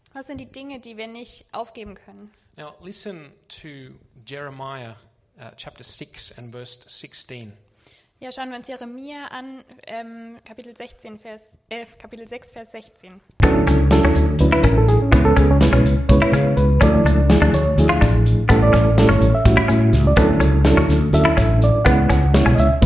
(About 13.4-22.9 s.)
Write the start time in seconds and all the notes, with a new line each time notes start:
13.42 D2 F#3 B3 C#4 D4 E4 A4, kick, closed hi-hat
13.67 C#2 C#4, snare, closed hi-hat
13.91 F#3 C#4 D4 E4 A4, snare, closed hi-hat
14.04 D2 C#4
14.15 D2, closed hi-hat
14.39 D2 F#3 C#4 D4 E4 B4, closed hi-hat
14.52 E4 B4
14.63 A1 C#4 A#4, kick, closed hi-hat
14.78 A4
14.88 G#4, closed hi-hat
15.01 C#4, muted fretless electric bass stroke
15.11 C#2 G#3 B3 C#4 E4 B4, kick, closed hi-hat
15.25 A4
15.37 C#2 C#4 G#4, kick, closed hi-hat
15.51 C#4
15.61 G#3 B3 C#4 E4 B4, snare, closed hi-hat
15.72 B1 C#4
15.84 C#2, closed hi-hat
16.09 C#2 G#3 B3 C#4 E4 B4 C#5, kick, closed hi-hat
16.22 E4
16.32 C#3 C#4, closed hi-hat
16.57 C#2 B4, closed hi-hat
16.81 D2 F3 A3 C#4 D4 E4 A4 D5, kick, closed hi-hat
17.04 C#2 D4, closed hi-hat
17.30 F3 A3 D4 E4 G#4, snare, closed hi-hat
17.41 D2 D4
17.53 D2 C#5, closed hi-hat
17.78 D2 F3 A3 D4 E4 G#4, closed hi-hat
17.89 F4
18.01 A1 D4, kick, snare, closed hi-hat
18.26 closed hi-hat
18.38 muted fretless electric bass stroke
18.49 A1 G3 A3 B3 C#4 E4 A4, kick, closed hi-hat
18.63 D5
18.73 A1 C#4, kick, snare, closed hi-hat
18.98 G3 A3 C#4 E4 A4, snare, closed hi-hat
19.09 G1 C#4 C#5
19.21 A1, closed hi-hat
19.35 E5
19.45 A1 G3 A3 C#4 E4 F#4, kick, snare, closed hi-hat
19.57 E4
19.68 A2 C#4, closed hi-hat
19.93 C#2, snare, closed hi-hat
20.07 D5
20.16 D2 F#3 B3 C#4 D4 E4 A4, kick, closed hi-hat
20.40 C#2 C#4, closed hi-hat
20.65 F#3 C#4 D4 E4 A4, snare, closed hi-hat
20.77 D2 C#4
20.89 D2, snare, closed hi-hat
21.13 D2 F#3 C#4 D4 E4 A4 E5, closed hi-hat
21.25 E4
21.37 A1 C#4, kick, snare, closed hi-hat
21.62 D5, closed hi-hat
21.75 muted fretless electric bass stroke
21.85 C#2 G#3 B3 C#4 E4 B4 F#5, kick, closed hi-hat
22.10 C#2 C#4, kick, snare, closed hi-hat
22.34 G#3 B3 C#4 E4 C#5, snare, closed hi-hat
22.46 B1 C#4
22.55 C#2 D#5, closed hi-hat
22.60 E5
22.82 C#2 G#3 B3 C#4 E4 B4, kick, closed hi-hat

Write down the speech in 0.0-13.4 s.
Was sind die Dinge, die wir nicht aufgeben können? Now, listen to Jeremiah uh, chapter 6 and verse 16. Ja, schauen wir uns Jeremia an, ähm, Kapitel 16, Vers, äh, Kapitel 6, Vers 16.